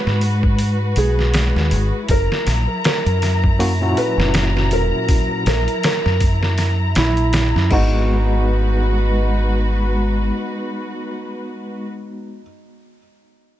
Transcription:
0.00 2.05 G#3 medium
0.00 2.05 F#4 medium
0.00 0.19 B4 medium
0.00 2.05 B4 medium
0.06 0.94 G#2 medium
0.06 snare soft
0.21 open hi-hat medium
0.43 kick medium
0.59 open hi-hat medium
0.96 1.52 B1 loud
0.96 1.97 G#4 medium
0.96 open hi-hat medium
1.19 snare soft
1.34 snare loud
1.34 open hi-hat medium
1.55 1.73 D#2 medium
1.55 snare soft
1.71 1.90 G#1 medium
1.71 open hi-hat medium
2.09 2.28 F#1 loud
2.09 7.68 F#3 medium
2.09 7.68 E4 medium
2.09 2.44 A#4 loud
2.09 7.68 A#5 medium
2.09 kick loud
2.09 open hi-hat medium
2.32 snare medium
2.47 2.66 A#1 loud
2.47 snare soft
2.47 open hi-hat medium
2.84 3.38 A#4 medium
2.84 snare loud
2.84 open hi-hat medium
3.06 3.93 F#2 medium
3.06 closed hi-hat soft
3.22 snare soft
3.22 open hi-hat medium
3.44 kick medium
3.59 3.71 A#3 medium
3.59 3.71 C#4 medium
3.59 3.72 E4 medium
3.59 3.72 F#4 medium
3.59 open hi-hat medium
3.81 5.42 A#2 medium
3.81 5.43 C#4 medium
3.81 5.43 E4 medium
3.81 5.44 F#4 medium
3.97 4.31 B4 medium
3.97 open hi-hat medium
4.17 4.72 F#1 loud
4.17 snare medium
4.34 snare loud
4.34 open hi-hat medium
4.57 snare soft
4.71 4.91 E1 medium
4.71 5.41 A#4 medium
4.71 open hi-hat medium
5.09 kick loud
5.09 open hi-hat medium
5.46 5.65 A#1 loud
5.46 5.81 A#4 medium
5.46 snare medium
5.46 open hi-hat medium
5.68 closed hi-hat soft
5.84 6.19 A#4 medium
5.84 snare loud
5.84 open hi-hat medium
6.05 6.93 F#2 medium
6.05 snare soft
6.20 kick medium
6.20 open hi-hat medium
6.43 snare soft
6.58 snare soft
6.58 open hi-hat medium
6.95 7.51 A#1 loud
6.95 7.72 E4 loud
6.95 snare loud
6.95 open hi-hat medium
7.17 closed hi-hat soft
7.33 snare loud
7.33 open hi-hat medium
7.55 7.69 F#2 loud
7.55 snare soft
7.70 10.30 G#1 medium
7.70 11.84 G#3 medium
7.70 12.39 G#3 medium
7.70 12.40 B3 medium
7.70 12.40 D#4 medium
7.70 12.41 D#4 medium
7.70 11.84 F#4 medium
7.70 12.41 F#4 loud
7.70 11.84 B4 medium
7.70 kick loud
7.70 crash medium

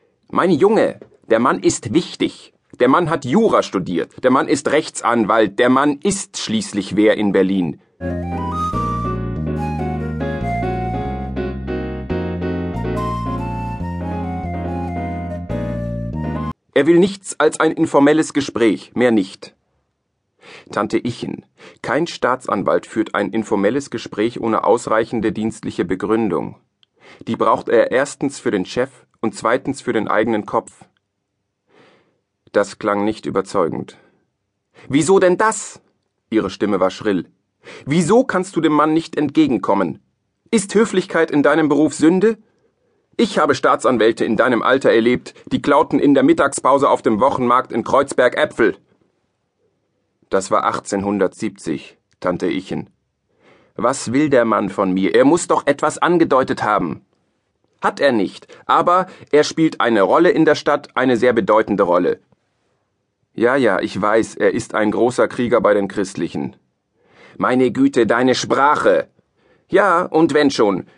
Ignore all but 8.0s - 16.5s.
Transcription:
8.00 8.67 F2 medium
8.00 8.10 C4 medium
8.00 8.10 C#4 medium
8.00 8.10 F4 medium
8.00 8.12 C#5 medium
8.10 8.24 D#5 medium
8.23 8.39 G5 medium
8.31 8.61 G#3 medium
8.31 8.61 B3 medium
8.31 8.61 D#4 medium
8.31 8.61 G4 medium
8.38 8.53 B5 loud
8.52 8.73 D#6 loud
8.73 9.32 A#1 loud
8.73 8.94 G#3 medium
8.73 8.94 B3 medium
8.73 8.94 D#4 medium
8.73 8.94 A#4 medium
8.73 9.13 D6 loud
9.04 9.34 G#3 medium
9.04 9.34 C#4 medium
9.04 9.34 D4 medium
9.04 9.34 F#4 medium
9.36 10.36 D#2 medium
9.46 9.69 G#3 medium
9.46 9.69 C#4 medium
9.46 9.69 D4 medium
9.46 9.69 F#4 medium
9.58 9.81 G#5 loud
9.79 10.08 G#3 medium
9.79 10.08 C#4 medium
9.79 10.08 F4 medium
9.79 10.08 F#4 medium
9.79 9.99 F#5 medium
9.99 10.22 A#4 medium
10.20 10.50 G#3 medium
10.20 10.50 C#4 medium
10.20 10.50 F4 medium
10.20 10.50 G#4 loud
10.20 10.42 C#5 loud
10.41 11.01 A#1 loud
10.41 10.65 F5 loud
10.62 10.85 G#3 medium
10.62 10.85 C#4 medium
10.62 10.85 F4 medium
10.62 10.85 F#4 loud
10.62 11.27 F#5 loud
10.93 11.23 G#3 medium
10.93 11.24 C#4 medium
10.93 11.24 F4 medium
10.93 11.24 G#4 medium
11.05 12.05 C2 medium
11.36 11.47 G#3 medium
11.36 11.47 C#4 medium
11.36 11.47 F4 medium
11.36 11.47 F#4 loud
11.67 11.97 A#3 medium
11.67 11.98 C4 medium
11.67 11.98 D#4 medium
11.67 11.98 F#4 loud
12.09 12.70 F2 loud
12.09 12.31 A#3 medium
12.09 12.31 C4 medium
12.09 12.31 D#4 medium
12.09 12.31 F#4 loud
12.41 12.71 A3 medium
12.41 12.72 C4 medium
12.41 12.72 D#4 medium
12.41 12.72 F#4 loud
12.73 13.74 A#1 loud
12.73 12.93 F5 medium
12.73 12.82 A#5 medium
12.84 13.07 A3 medium
12.84 13.07 C4 medium
12.84 13.07 D#4 medium
12.84 13.07 F#4 loud
12.95 13.15 D#5 medium
12.95 13.35 C6 loud
13.26 13.78 G#3 medium
13.26 13.78 C4 medium
13.26 13.79 C#4 medium
13.26 13.79 F4 medium
13.39 13.78 A5 medium
13.80 14.40 F2 medium
13.80 14.01 A#5 medium
14.00 14.08 G#3 medium
14.00 14.08 C4 medium
14.00 14.08 C#4 medium
14.00 14.08 D#4 medium
14.00 14.25 G#5 medium
14.11 14.41 G#3 medium
14.11 14.41 C4 medium
14.11 14.41 C#4 medium
14.11 14.41 G#4 medium
14.24 14.47 F#5 medium
14.43 15.43 F2 medium
14.43 14.66 F5 medium
14.53 14.61 G#3 medium
14.53 14.62 C4 medium
14.53 14.61 C#4 medium
14.53 14.62 D#4 medium
14.64 14.86 G#3 medium
14.64 14.86 C4 medium
14.64 14.86 C#4 medium
14.64 14.86 F4 medium
14.64 14.90 G#5 medium
14.88 15.29 F5 medium
14.96 15.33 G#3 medium
14.96 15.33 B3 medium
14.96 15.33 D#4 medium
14.96 15.34 F4 medium
15.30 15.36 D#5 medium
15.49 16.09 A#1 loud
15.49 15.71 G#3 medium
15.49 15.71 B3 medium
15.49 15.71 D#4 medium
15.49 15.71 G#4 medium
15.49 16.10 D5 medium
16.13 16.52 D#2 medium
16.13 16.38 A#5 medium
16.24 16.31 G#3 medium
16.24 16.31 B3 medium
16.24 16.32 D4 medium
16.24 16.32 F4 medium
16.35 16.52 G#3 medium
16.35 16.52 B3 medium
16.35 16.52 D4 medium
16.35 16.52 G#4 medium
16.35 16.52 C6 loud

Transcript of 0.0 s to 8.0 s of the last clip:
Mein Junge, der Mann ist wichtig. Der Mann hat Jura studiert. Der Mann ist Rechtsanwalt. Der Mann ist schließlich wer in Berlin.